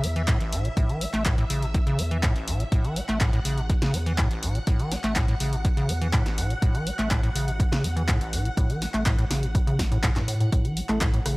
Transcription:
Already playing: E5
0.04 E2 A3, open hi-hat
0.16 E3, closed hi-hat
0.28 A2, kick, clap, closed hi-hat
0.40 A1, closed hi-hat
0.52 A2, open hi-hat
0.65 B2, closed hi-hat
0.77 A1 A2, kick, closed hi-hat
0.89 E3, closed hi-hat
1.01 A3, open hi-hat
1.14 A1 A3, clap, closed hi-hat
1.26 A2, kick, clap, closed hi-hat
1.38 A2, closed hi-hat
1.50 A1 C#3, open hi-hat
1.62 B2, closed hi-hat
1.74 A2, kick, closed hi-hat
1.87 C#3, closed hi-hat
1.99 E2 A3, open hi-hat
2.11 E3, closed hi-hat
2.23 A2, kick, clap, closed hi-hat
2.36 A1, closed hi-hat
2.48 A2, open hi-hat
2.60 B2, closed hi-hat
2.72 A1 A2 F#5, kick, closed hi-hat
2.84 E3, closed hi-hat
2.96 A3, open hi-hat
3.09 A1 A3, clap, closed hi-hat
3.21 A2, kick, clap, closed hi-hat
3.33 A2, closed hi-hat
3.45 A1 C#3, open hi-hat
3.58 B2, closed hi-hat
3.69 A2, kick, closed hi-hat
3.82 C#3, snare, closed hi-hat
3.94 E2 A3, open hi-hat
4.06 E3, closed hi-hat
4.18 A2, kick, clap, closed hi-hat
4.31 A1, closed hi-hat
4.43 A2, open hi-hat
4.55 B2, closed hi-hat
4.67 A1 A2, kick, closed hi-hat
4.80 E3, closed hi-hat
4.92 A3, snare, open hi-hat
5.04 A1 A3, clap, closed hi-hat
5.16 A2, kick, clap, closed hi-hat
5.28 A2, closed hi-hat
5.40 A1 C#3, open hi-hat
5.53 B2, closed hi-hat
5.65 A2, kick, closed hi-hat
5.77 C#3, closed hi-hat
5.89 E2 A3, open hi-hat
6.01 E3, closed hi-hat
6.13 A2, kick, clap, closed hi-hat
6.26 A1, snare, closed hi-hat
6.38 A2, open hi-hat
6.50 B2, closed hi-hat
6.62 A1 A2, kick, closed hi-hat
6.74 E3, closed hi-hat
6.86 A3, open hi-hat
6.99 A1 A3, clap, closed hi-hat
7.11 A2, kick, clap, closed hi-hat
7.23 A2, closed hi-hat
7.35 A1 C#3, open hi-hat
7.48 B2, closed hi-hat
7.60 A2, kick, closed hi-hat
7.72 C#3, snare, closed hi-hat
7.84 E2 A3, open hi-hat
7.96 E3, closed hi-hat
8.08 A2, kick, clap, closed hi-hat
8.21 A1, closed hi-hat
8.33 A2, open hi-hat
8.45 B2, closed hi-hat
8.57 A1 A2, kick, closed hi-hat
8.70 E3, closed hi-hat
8.82 A3, snare, open hi-hat
8.94 A1 A3, clap, closed hi-hat
9.06 A2, kick, clap, closed hi-hat
9.18 A2, closed hi-hat
9.30 A1 C#3, snare, open hi-hat
9.43 B2, closed hi-hat
9.55 A2, kick, closed hi-hat
9.67 C#3, closed hi-hat
9.79 A1 A3, kick, snare, open hi-hat
9.92 A2, closed hi-hat
10.04 A2, kick, clap, closed hi-hat
10.16 G2 A2, snare, clap, closed hi-hat
10.28 A2, open hi-hat
10.40 A2, closed hi-hat
10.52 A1 A2 F#5, kick, closed hi-hat
10.65 E3, closed hi-hat
10.77 A3, open hi-hat
10.89 A1 A3 E4 A4, cross-stick, clap, closed hi-hat
11.01 A2, kick, clap, closed hi-hat
11.14 A2, closed hi-hat
11.26 A1 C#3, cross-stick, open hi-hat

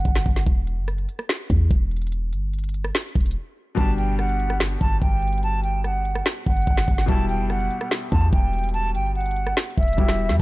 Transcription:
Already playing: F#5
0.05 G1, kick, closed hi-hat
0.15 finger snap, snare
0.26 G1, kick, open hi-hat
0.36 snare
0.47 E1, kick, closed hi-hat
0.67 closed hi-hat
0.77 F#1
0.88 cross-stick, closed hi-hat
0.98 closed hi-hat
1.09 closed hi-hat
1.19 cross-stick
1.29 finger snap, snare, closed hi-hat
1.50 E2, kick, closed hi-hat
1.71 E1, kick, closed hi-hat
1.91 closed hi-hat
1.97 closed hi-hat
2.02 closed hi-hat
2.07 closed hi-hat
2.12 closed hi-hat
2.33 G1, closed hi-hat
2.53 closed hi-hat
2.59 closed hi-hat
2.64 closed hi-hat
2.69 closed hi-hat
2.74 closed hi-hat
2.84 cross-stick
2.95 finger snap, snare, closed hi-hat
3.02 closed hi-hat
3.09 closed hi-hat
3.15 E1, kick, closed hi-hat
3.21 closed hi-hat
3.26 closed hi-hat
3.31 closed hi-hat
3.75 G1 B2 G3 D4 A5, kick, closed hi-hat
3.80 G4
3.98 G5, closed hi-hat
4.19 F#5, cross-stick, closed hi-hat
4.29 closed hi-hat
4.40 closed hi-hat
4.50 cross-stick
4.60 finger snap, snare, closed hi-hat
4.81 G1 A5, kick, closed hi-hat
5.02 G1 G5, kick, closed hi-hat
5.22 closed hi-hat
5.27 closed hi-hat
5.33 closed hi-hat
5.38 closed hi-hat
5.43 A5, closed hi-hat
5.64 G5, closed hi-hat
5.84 F#5, cross-stick, closed hi-hat
6.05 closed hi-hat
6.15 cross-stick
6.26 finger snap, snare, closed hi-hat
6.46 G1 F#5, kick, closed hi-hat
6.52 closed hi-hat
6.57 closed hi-hat
6.62 closed hi-hat
6.67 G1, kick, closed hi-hat
6.77 finger snap, snare
6.88 G1, kick, open hi-hat
6.98 snare
7.06 E1 B2 G3 E4 A5, kick, closed hi-hat
7.12 G4
7.29 G5, closed hi-hat
7.40 F#1
7.50 F#5, cross-stick, closed hi-hat
7.60 closed hi-hat
7.71 closed hi-hat
7.81 cross-stick
7.91 finger snap, snare, closed hi-hat
8.12 E2 A5, kick, closed hi-hat
8.33 E1 G5, kick, closed hi-hat
8.53 closed hi-hat
8.59 closed hi-hat
8.64 closed hi-hat
8.69 closed hi-hat
8.74 A5, closed hi-hat
8.95 G1 G5, closed hi-hat
9.15 F#5, closed hi-hat
9.21 closed hi-hat
9.26 closed hi-hat
9.31 closed hi-hat
9.36 closed hi-hat
9.47 cross-stick
9.57 finger snap, snare, closed hi-hat
9.64 closed hi-hat
9.71 closed hi-hat
9.78 E1 E5, kick, closed hi-hat
9.83 closed hi-hat
9.88 closed hi-hat
9.93 B2, closed hi-hat
9.98 E1 G3 E4 G4, kick, closed hi-hat
10.09 finger snap, snare
10.19 closed hi-hat, open hi-hat
10.29 E2, snare, closed hi-hat

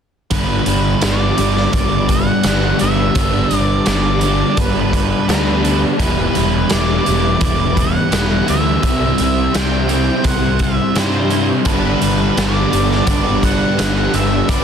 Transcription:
0.29 G1 G2 D3 G3 B3 G4 B4 D5 B5, kick, closed hi-hat
0.33 D4
0.66 G1 G3 B3 D4, closed hi-hat
1.01 G1 D3 G3 D5, snare, closed hi-hat
1.06 B3 D4
1.38 G1 G3 B3 D4, closed hi-hat
1.57 snare
1.73 G1 G2 D3 G3 B3 D4 D5, kick, closed hi-hat
2.09 G3 B3 D4 F#5, kick, closed hi-hat
2.43 G1 D3 G3 B3, snare, closed hi-hat
2.48 D4
2.79 G1 B3 D4 E5, closed hi-hat
2.84 G3
3.15 G1 G2 D3 G3 B3 D4 A5, kick, closed hi-hat
3.51 G1 G3 B3 D4, closed hi-hat
3.58 D5
3.86 G1 D3 G3 B3 D4 D5, snare, closed hi-hat
4.21 D4, closed hi-hat
4.25 G3 B3
4.57 G1 G2 D3 G3 B3 D4 B4, kick, closed hi-hat
4.93 G3 B3 D4 B4, kick, closed hi-hat
5.29 D2 D3 G3 B3 D4 B4, snare, closed hi-hat
5.63 G3 B3 D4, closed hi-hat
5.99 E1 E3 G3 B3 E4 B4 E5 B5, kick, closed hi-hat
6.03 B4
6.35 E1 G3 B3 E4, closed hi-hat
6.70 E1 E3 G3 B3 E4 D5, snare, closed hi-hat
7.06 E1 G3 B3 E4, closed hi-hat
7.40 E1 E3 G3 B3 E4, kick, closed hi-hat
7.44 D5
7.75 G3 B3 E4, kick, closed hi-hat
7.80 F#5
8.11 E1 E3 G3 B3 E4, snare, closed hi-hat
8.46 D2 G3 B3 E4 E5, closed hi-hat
8.81 C2 C3 G3 C4 E4 G4 C5 C6, kick, closed hi-hat
9.17 C2 G3 C4 E4, closed hi-hat
9.53 C2 C3 G3 C4 E4 G5, snare, closed hi-hat
9.88 G3 C4 E4, closed hi-hat
10.23 C2 C3 G3 C4 E4 F#5, kick, closed hi-hat
10.59 G3 C4 E4 E5, kick, closed hi-hat
10.94 G2 C3 G3 C4 E4 C5, snare, closed hi-hat
11.30 G3 C4 E4, closed hi-hat
11.65 G1 G2 D3 G3 B3 D4 B4 B5, kick, closed hi-hat
11.69 D5
12.01 G1 G3 B3 D4, closed hi-hat
12.37 G1 D3 G3 B3 D4 D5, snare, closed hi-hat
12.72 G1 G3 B3 D4, closed hi-hat
12.92 snare
13.07 G1 G2 D3 G3 B3 D4 D5, kick, closed hi-hat
13.43 G3 B3 D4 F#5, kick, closed hi-hat
13.78 G1 D3 G3 B3 D4, snare, closed hi-hat
14.14 G1 G3 B3 D4 E5, closed hi-hat
14.48 G1 G2 D3 G3 B3 D4 D5 E5, kick, closed hi-hat

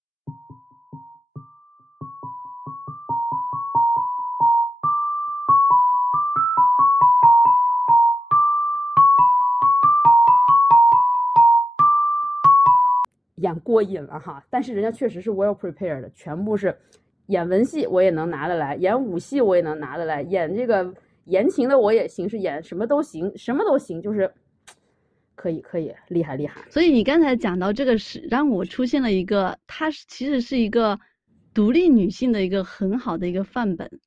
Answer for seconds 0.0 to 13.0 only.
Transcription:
0.27 A#5
0.50 B5
0.93 A#5
1.36 D6
2.01 C#6
2.23 B5
2.67 C#6
2.88 D6
3.09 A#5
3.32 B5
3.53 C#6
3.75 A#5
3.96 B5
4.40 A#5
4.83 D6
5.49 C#6
5.70 B5
6.14 D6
6.36 E6
6.57 B5
6.79 C#6
7.01 B5
7.23 A#5
7.45 B5
7.88 A#5
8.31 D6
8.97 C#6
9.19 B5
9.62 C#6
9.83 D6
10.05 A#5
10.27 B5
10.48 C#6
10.71 A#5
10.92 B5
11.36 A#5
11.79 D6
12.44 C#6
12.66 B5

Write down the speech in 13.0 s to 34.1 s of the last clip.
演过瘾了哈。但是人家确实是 well prepared 的，全部是 演文戏我也能拿得来，演武戏我也能拿得来，演这个言情的我也行，是演什么都行，什么都行，就是。可以可以，厉害厉害。所以你刚才讲到这个是让我出现了一个，她其实是一个独立女性的一个很好的一个范本。